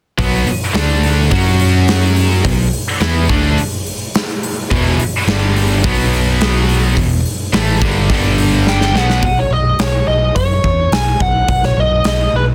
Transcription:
0.18 0.45 B1 medium
0.18 0.46 B2 medium
0.18 0.46 F#3 medium
0.18 0.46 B3 medium
0.18 kick loud
0.18 open hi-hat medium
0.47 muted overdriven electric guitar stroke medium
0.47 muted picked electric bass stroke soft
0.47 muted distorted electric guitar stroke medium
0.47 open hi-hat medium
0.73 1.28 D2 medium
0.73 1.30 D3 medium
0.73 1.30 A3 medium
0.73 1.30 D4 loud
0.73 snare loud
0.73 open hi-hat medium
1.03 open hi-hat medium
1.30 2.41 F#2 medium
1.30 2.43 F#3 medium
1.30 2.43 C#4 medium
1.30 2.44 F#4 medium
1.30 kick loud
1.30 open hi-hat medium
1.60 open hi-hat medium
1.88 snare loud
1.88 open hi-hat medium
2.16 open hi-hat medium
2.45 2.71 B1 medium
2.45 2.67 B2 medium
2.45 2.67 F#3 medium
2.45 kick medium
2.45 open hi-hat medium
2.73 open hi-hat medium
3.00 3.27 E2 loud
3.00 3.28 E3 medium
3.00 3.28 B3 medium
3.00 3.29 E4 loud
3.00 snare loud
3.00 open hi-hat medium
3.29 3.56 D2 medium
3.29 3.57 D3 medium
3.29 3.57 A3 medium
3.29 3.57 D4 loud
3.29 kick loud
3.29 open hi-hat medium
3.58 open hi-hat medium
3.86 open hi-hat medium
4.15 snare loud
4.15 open hi-hat medium
4.43 open hi-hat medium
4.71 4.97 E1 medium
4.71 4.98 E2 medium
4.71 4.98 B2 medium
4.71 4.99 E3 loud
4.71 kick loud
4.71 open hi-hat medium
4.99 muted picked electric bass stroke soft
4.99 muted distorted electric guitar stroke medium
4.99 muted overdriven electric guitar stroke medium
4.99 open hi-hat medium
5.27 5.80 G1 loud
5.27 5.83 G2 medium
5.27 5.83 D3 medium
5.27 5.84 G3 medium
5.27 snare loud
5.27 open hi-hat medium
5.56 open hi-hat medium
5.84 6.93 B1 medium
5.84 6.96 B2 medium
5.84 6.96 F#3 loud
5.84 6.96 B3 loud
5.84 kick loud
5.84 open hi-hat medium
6.13 open hi-hat medium
6.41 snare loud
6.41 open hi-hat medium
6.69 open hi-hat medium
6.97 7.23 E1 medium
6.97 7.19 E2 medium
6.97 7.20 B2 medium
6.97 kick medium
6.97 open hi-hat medium
7.25 open hi-hat medium
7.53 7.79 A1 loud
7.53 7.81 A2 medium
7.53 7.81 E3 medium
7.53 7.81 A3 loud
7.53 snare loud
7.53 open hi-hat medium
7.81 8.08 G1 medium
7.81 8.08 G2 medium
7.81 8.09 D3 medium
7.81 8.09 G3 loud
7.81 kick loud
7.81 open hi-hat medium
8.10 8.90 G1 medium
8.10 8.94 G2 medium
8.10 8.94 D3 medium
8.10 8.94 G3 loud
8.10 kick loud
8.10 open hi-hat medium
8.38 open hi-hat medium
8.67 8.94 G5 loud
8.67 snare medium
8.81 snare medium
8.93 9.20 B1 medium
8.93 9.22 B2 medium
8.93 9.22 F#3 medium
8.93 9.22 B3 loud
8.93 snare medium
8.98 9.24 F#5 medium
9.10 snare medium
9.22 9.44 B1 medium
9.22 9.39 F#5 medium
9.22 kick loud
9.22 open hi-hat medium
9.39 9.53 C#5 medium
9.51 9.72 B1 medium
9.51 9.80 D#5 medium
9.79 10.00 B1 medium
9.79 10.07 C#5 medium
9.79 snare loud
9.79 open hi-hat soft
10.08 10.29 B1 medium
10.08 10.34 D#5 medium
10.36 10.57 F#2 medium
10.36 10.94 C#5 medium
10.36 kick medium
10.36 open hi-hat soft
10.64 10.85 E2 medium
10.64 kick medium
10.92 11.13 B1 medium
10.92 11.21 G#5 loud
10.92 snare loud
10.92 open hi-hat medium
11.20 11.41 B1 medium
11.20 11.48 F#5 medium
11.20 kick medium
11.48 11.70 B1 medium
11.48 11.62 F#5 loud
11.48 kick loud
11.48 open hi-hat medium
11.63 11.80 C#5 medium
11.63 snare soft
11.77 11.98 B1 medium
11.77 12.06 D#5 medium
12.04 12.26 B1 medium
12.04 12.35 D#5 medium
12.04 snare loud
12.04 open hi-hat soft
12.33 12.54 B1 medium
12.33 12.43 B4 medium

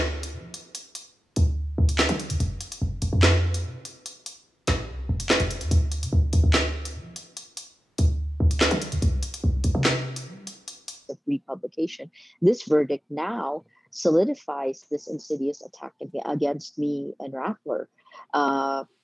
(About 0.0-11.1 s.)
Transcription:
0.00 0.35 D2 loud
0.23 closed hi-hat medium
0.33 0.53 F3 loud
0.54 closed hi-hat medium
0.75 closed hi-hat medium
0.95 closed hi-hat medium
1.36 1.77 D2 loud
1.36 closed hi-hat medium
1.78 2.08 D2 loud
1.89 closed hi-hat medium
1.99 snare loud
1.99 clap loud
2.09 2.31 D3 loud
2.09 closed hi-hat medium
2.20 closed hi-hat medium
2.30 2.40 C2 loud
2.30 closed hi-hat medium
2.40 2.60 F1 loud
2.40 closed hi-hat medium
2.61 closed hi-hat medium
2.72 closed hi-hat medium
2.82 3.01 F1 loud
3.02 3.12 F1 loud
3.02 closed hi-hat medium
3.13 3.66 F2 loud
3.23 snare loud
3.23 clap loud
3.54 closed hi-hat medium
3.64 3.84 C3 loud
3.85 closed hi-hat medium
4.06 closed hi-hat medium
4.26 closed hi-hat medium
4.67 4.90 A1 loud
4.67 snare medium
4.67 closed hi-hat medium
4.89 5.08 C2 loud
5.09 5.39 F1 loud
5.20 closed hi-hat medium
5.30 snare loud
5.30 clap loud
5.40 5.62 F1 loud
5.40 closed hi-hat medium
5.51 closed hi-hat medium
5.61 5.71 F2 loud
5.61 closed hi-hat medium
5.71 6.04 D2 loud
5.71 closed hi-hat medium
5.92 closed hi-hat medium
6.02 6.12 D3 loud
6.02 closed hi-hat medium
6.13 6.33 D2 loud
6.33 6.43 D2 loud
6.33 closed hi-hat medium
6.44 6.97 D2 loud
6.54 snare loud
6.54 clap loud
6.85 closed hi-hat medium
6.95 7.15 F3 loud
7.16 closed hi-hat medium
7.37 closed hi-hat medium
7.57 closed hi-hat medium
7.98 8.39 D2 loud
7.98 closed hi-hat medium
8.40 8.70 D2 loud
8.51 closed hi-hat medium
8.61 snare loud
8.61 clap medium
8.71 8.93 D3 loud
8.71 closed hi-hat medium
8.82 closed hi-hat medium
8.92 9.02 C2 loud
8.92 closed hi-hat medium
9.02 9.22 C2 loud
9.02 closed hi-hat medium
9.23 closed hi-hat medium
9.34 closed hi-hat medium
9.44 9.64 C2 loud
9.64 9.74 C2 loud
9.64 closed hi-hat medium
9.75 10.28 C3 loud
9.85 snare loud
9.85 clap medium
10.16 closed hi-hat medium
10.27 10.46 G3 loud
10.47 closed hi-hat medium
10.68 closed hi-hat medium
10.88 closed hi-hat medium

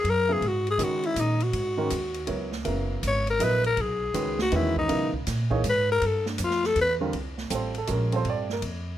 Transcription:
0.00 0.11 G#4 medium
0.04 0.41 F#2 medium
0.04 ride medium
0.10 0.34 A#4 loud
0.28 0.40 C#3 medium
0.28 0.41 F#3 medium
0.28 0.41 B3 medium
0.28 0.41 E4 medium
0.28 0.41 G#4 medium
0.33 0.49 G#4 medium
0.41 0.78 G#2 medium
0.41 ride soft
0.47 0.69 F#4 medium
0.67 0.85 G#4 loud
0.67 ride soft
0.78 1.15 C#3 medium
0.78 1.36 D#3 medium
0.78 1.36 G#3 medium
0.78 1.36 C#4 medium
0.78 1.36 F#4 medium
0.78 1.36 A#4 medium
0.78 hi-hat pedal medium
0.78 ride medium
0.83 1.08 F#4 medium
1.03 1.22 E4 loud
1.03 ride soft
1.16 1.52 A#2 medium
1.16 hi-hat pedal medium
1.16 ride medium
1.21 1.45 D#4 medium
1.40 2.30 F#4 medium
1.40 ride soft
1.53 1.90 G#2 medium
1.53 ride medium
1.77 1.89 D#3 medium
1.77 1.90 G#3 medium
1.77 1.90 C#4 medium
1.77 1.90 F#4 medium
1.77 1.90 A#4 medium
1.90 2.27 D#2 medium
1.90 hi-hat pedal medium
1.90 ride medium
2.14 ride soft
2.27 2.65 C#2 medium
2.27 2.50 F#3 medium
2.27 2.50 B3 soft
2.27 2.50 E4 soft
2.27 2.50 A#4 soft
2.27 2.50 C#5 medium
2.27 ride medium
2.52 snare soft
2.64 3.02 F#1 medium
2.64 3.22 C#3 medium
2.64 3.22 F#3 medium
2.64 3.22 B3 medium
2.64 3.22 E4 medium
2.64 3.22 A#4 medium
2.64 ride medium
3.03 3.39 G#1 medium
3.03 hi-hat pedal medium
3.03 ride medium
3.07 3.28 C#5 medium
3.27 3.45 A#4 loud
3.27 ride soft
3.40 3.76 A#1 medium
3.40 3.62 F#3 medium
3.40 3.62 B3 medium
3.40 3.62 E4 medium
3.40 3.63 A#4 medium
3.40 3.62 D#5 medium
3.40 hi-hat pedal soft
3.40 ride medium
3.44 3.66 B4 loud
3.64 3.83 A#4 medium
3.64 ride soft
3.77 4.13 B1 medium
3.77 ride medium
3.81 4.41 G#4 medium
4.14 4.51 C#2 medium
4.14 4.36 D#3 medium
4.14 4.37 G#3 medium
4.14 4.37 C#4 medium
4.14 4.37 F#4 medium
4.14 4.37 B4 medium
4.14 hi-hat pedal medium
4.14 ride medium
4.39 4.58 F#4 loud
4.39 snare medium
4.52 4.88 E2 medium
4.52 5.09 D#3 medium
4.52 5.09 G#3 medium
4.52 5.09 C#4 medium
4.52 5.09 F#4 medium
4.52 5.09 B4 medium
4.52 ride medium
4.56 4.78 E4 medium
4.76 5.12 D#4 medium
4.76 kick soft
4.88 5.26 B2 medium
4.88 5.11 C#3 medium
4.88 5.11 F#3 medium
4.88 5.11 B3 medium
4.88 5.11 E4 medium
4.88 5.11 A#4 medium
4.88 ride medium
5.14 kick soft
5.27 5.63 A#2 medium
5.27 snare soft
5.27 hi-hat pedal medium
5.27 ride medium
5.50 5.62 E3 medium
5.50 5.62 A#3 medium
5.50 5.62 D#4 medium
5.50 5.62 G#4 medium
5.50 5.63 C#5 medium
5.50 kick medium
5.64 6.00 G#2 medium
5.64 hi-hat pedal soft
5.64 ride medium
5.69 5.90 B4 loud
5.92 6.08 A#4 loud
6.02 6.38 G2 medium
6.02 ride medium
6.06 6.28 A4 medium
6.26 6.45 D4 medium
6.26 snare soft
6.38 6.75 F2 medium
6.38 hi-hat pedal medium
6.38 ride medium
6.44 6.68 F4 loud
6.50 snare soft
6.64 6.78 A4 loud
6.64 snare soft
6.76 7.12 E2 loud
6.76 ride medium
6.81 6.94 B4 loud
7.01 7.12 D3 medium
7.01 7.12 G3 medium
7.01 7.12 C4 medium
7.01 7.13 F4 medium
7.01 7.13 A#4 medium
7.13 7.49 C2 medium
7.13 ride medium
7.38 snare soft
7.50 7.87 A1 medium
7.50 7.72 G3 medium
7.50 7.73 C4 soft
7.50 7.73 F4 soft
7.50 7.73 A4 medium
7.50 hi-hat pedal medium
7.50 ride medium
7.55 7.77 C5 medium
7.74 7.89 A4 medium
7.74 ride soft
7.87 8.24 A#1 medium
7.87 8.10 G#3 medium
7.87 8.10 C#4 medium
7.87 8.10 F#4 soft
7.87 7.91 A#4 medium
7.87 hi-hat pedal medium
7.87 ride medium
7.92 8.14 A#4 medium
8.12 8.45 G3 medium
8.12 8.45 C4 medium
8.12 8.45 F4 soft
8.12 8.45 A4 medium
8.12 8.27 C5 medium
8.12 ride soft
8.25 8.61 G2 medium
8.25 ride medium
8.30 8.51 D5 medium
8.50 8.60 A#4 medium
8.50 snare soft
8.62 8.97 F2 medium
8.62 ride medium

